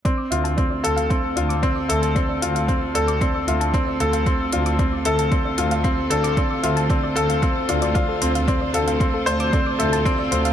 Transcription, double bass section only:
\new Staff \with { instrumentName = "Double bass section" } { \clef bass \time 4/4 \key d \minor \tempo 4 = 114 r8 d,8 r8 d,8 r8 d,8 r8 d,8 | r8 d,8 r8 d,8 r8 d,8 r8 d,8 | r8 d,8 r8 d,8 r8 d,8 r8 d,8 | r8 d,8 r8 d,8 r8 d,8 r8 d,8 |
r8 d,8 r8 d,8 r8 d,8 r8 d,8 | }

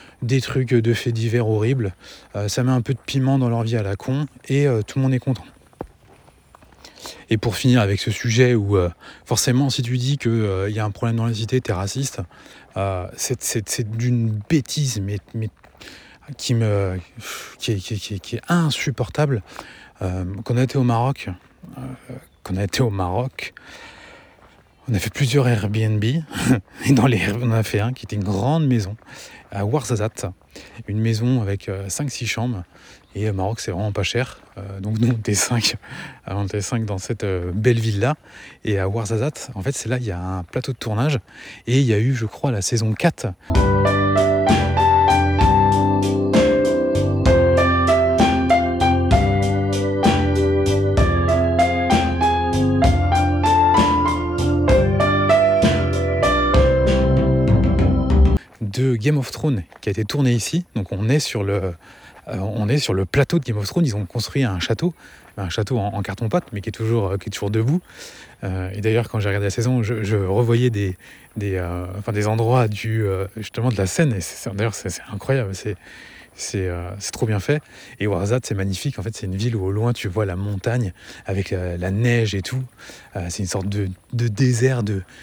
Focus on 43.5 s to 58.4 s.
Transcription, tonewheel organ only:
<<
  \new Staff \with { instrumentName = "Tonewheel organ" } { \time 6/8 \key c \major \tempo 4. = 65 << { b'2. | r2. | g'2. | b'2. |
aes'2. | f'2. | d''2. | e'2. | } \\ { d'2. | c'2.~ | c'2. | d'2. |
c'2. | d'2. | f'2. | r2. | } >> }
  \new Staff \with { instrumentName = "Tonewheel organ" } { \clef bass \time 6/8 \key c \major g2. | e2. | f2. | g2. |
f2.~ | f2. | g2. | c'2. | }
>>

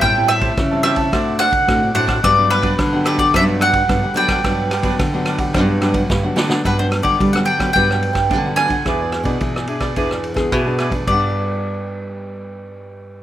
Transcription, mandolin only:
\new Staff \with { instrumentName = "Mandolin" } { \time 4/4 \key g \major \tempo 4 = 109 g''8 e''4 e''4 fis''4 fis''8 | d''8 b'4 b'16 d''16 e''8 fis''4 g''8~ | g''2. r4 | b'16 c''8 d''8 fis''16 g''8 g''4. aes''8~ |
aes''2. r4 | d''1 | }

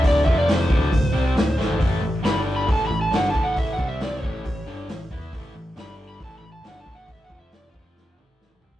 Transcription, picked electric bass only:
\new Staff \with { instrumentName = "Picked electric bass" } { \clef bass \time 4/4 \key a \dorian \tempo 4 = 136 d,,8 f,,4 d,,8 d,,8 c,8 d,,8 a,,8 | a,,8 a,,8 g,,4 a,,8 a,,8 g,,8 a,,8~ | a,,8 c,4 a,,8 a,,8 g,,8 a,,8 e,8 | a,,8 a,,8 g,,4 a,,8 a,,8 g,,8 a,,8~ |
a,,8 f,,4 f,,4 a,,4 c,8 | }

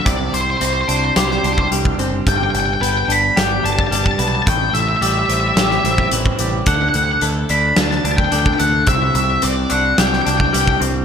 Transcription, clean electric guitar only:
\new Staff \with { instrumentName = "Clean electric guitar" } { \time 4/4 \key c \lydian \tempo 4 = 109 c4 c'8 d'8 g'8 d'8 g8 c'8 | g,4 b8 d'8 g'8 d'8 g8 b8 | a,4 g8 c'8 g'8 c'8 e8 g8 | d4 a8 d'4 d'8 d8 a8 |
c4 c'8 d'8 g'8 d'8 g8 c'8 | }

